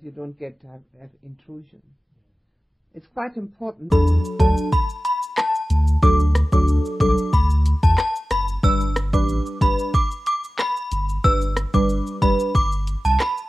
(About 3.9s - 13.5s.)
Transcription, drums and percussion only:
3.92 kick, shaker
4.07 shaker
4.25 shaker
4.39 kick, closed hi-hat, shaker
4.57 shaker
4.72 kick, shaker
4.89 shaker
5.05 closed hi-hat, shaker
5.22 shaker
5.37 cross-stick, clap, shaker
5.55 shaker
5.70 closed hi-hat, shaker
5.87 shaker
6.03 kick, shaker
6.20 shaker
6.35 cross-stick, closed hi-hat, shaker
6.52 kick, shaker
6.68 shaker
6.85 shaker
7.00 kick, closed hi-hat, shaker
7.18 shaker
7.33 kick, shaker
7.50 shaker
7.66 closed hi-hat, shaker
7.83 kick, shaker
7.98 cross-stick, clap, shaker
8.16 shaker
8.31 cross-stick, closed hi-hat, shaker
8.48 shaker
8.64 kick, shaker
8.81 shaker
8.96 cross-stick, closed hi-hat, shaker
9.13 kick, shaker
9.29 shaker
9.46 shaker
9.61 kick, closed hi-hat, shaker
9.79 shaker
9.94 kick, shaker
10.11 shaker
10.26 closed hi-hat, shaker
10.44 shaker
10.59 cross-stick, clap, shaker
10.76 shaker
10.92 closed hi-hat, shaker
11.09 shaker
11.24 kick, shaker
11.41 shaker
11.57 cross-stick, closed hi-hat, shaker
11.74 kick, shaker
11.89 shaker
12.07 shaker
12.22 kick, closed hi-hat, shaker
12.40 shaker
12.55 kick, shaker
12.72 shaker
12.87 closed hi-hat, shaker
13.05 shaker
13.20 cross-stick, clap, shaker
13.37 shaker

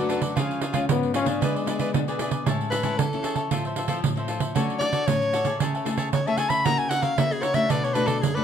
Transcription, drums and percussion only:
0.10 pandeiro
0.22 pandeiro
0.37 pandeiro
0.51 pandeiro
0.61 pandeiro
0.74 pandeiro
0.89 pandeiro
1.03 pandeiro
1.14 pandeiro
1.26 pandeiro
1.42 pandeiro
1.56 pandeiro
1.67 pandeiro
1.79 pandeiro
1.94 pandeiro
2.08 pandeiro
2.19 pandeiro
2.31 pandeiro
2.46 pandeiro
2.61 pandeiro
2.72 pandeiro
2.83 pandeiro
2.99 pandeiro
3.13 pandeiro
3.24 pandeiro
3.36 pandeiro
3.51 pandeiro
3.65 pandeiro
3.76 pandeiro
3.88 pandeiro
4.04 pandeiro
4.17 pandeiro
4.28 pandeiro
4.40 pandeiro
4.56 pandeiro
4.70 pandeiro
4.81 pandeiro
4.93 pandeiro
5.08 pandeiro
5.22 pandeiro
5.33 pandeiro
5.45 pandeiro
5.60 pandeiro
5.75 pandeiro
5.86 pandeiro
5.98 pandeiro
6.13 pandeiro
6.27 pandeiro
6.38 pandeiro
6.50 pandeiro
6.66 pandeiro
6.79 pandeiro
6.91 pandeiro
7.03 pandeiro
7.18 pandeiro
7.32 pandeiro
7.43 pandeiro
7.54 pandeiro
7.70 pandeiro
7.84 pandeiro
7.95 pandeiro
8.08 pandeiro
8.23 pandeiro
8.37 pandeiro

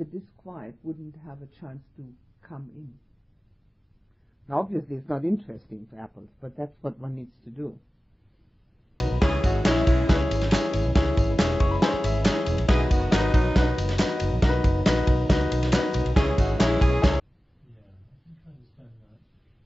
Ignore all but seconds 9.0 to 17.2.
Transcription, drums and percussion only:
9.00 ride
9.22 kick, snare, ride
9.44 kick, ride, tambourine
9.65 snare, clap, ride, tambourine
9.87 kick, ride, tambourine
10.09 kick, snare, ride, tambourine
10.31 ride, tambourine
10.41 snare, ride
10.51 snare, clap, ride, tambourine
10.73 ride, tambourine
10.95 kick, snare, ride, tambourine
11.17 kick, ride, tambourine
11.39 snare, clap, ride, tambourine
11.60 kick, ride
11.82 snare, ride, tambourine
12.04 ride, tambourine
12.24 snare, clap, ride, tambourine
12.46 ride, tambourine
12.58 ride
12.69 kick, snare, ride
12.91 kick, ride, tambourine
13.12 snare, clap, ride, tambourine
13.34 kick, ride, tambourine
13.56 kick, snare, ride, tambourine
13.78 ride, tambourine
13.89 snare, ride
13.98 snare, clap, ride, tambourine
14.20 ride, tambourine
14.42 kick, snare, ride
14.64 kick, ride, tambourine
14.86 snare, clap, ride, tambourine
15.07 kick, ride
15.30 kick, snare, ride, tambourine
15.52 ride, tambourine
15.63 snare, ride
15.72 snare, clap, ride, tambourine
15.93 ride, tambourine
16.06 ride
16.16 kick, snare, ride, tambourine
16.38 kick, ride, tambourine
16.60 snare, clap, ride, tambourine
16.81 kick, ride, tambourine
17.04 kick, snare, ride, tambourine

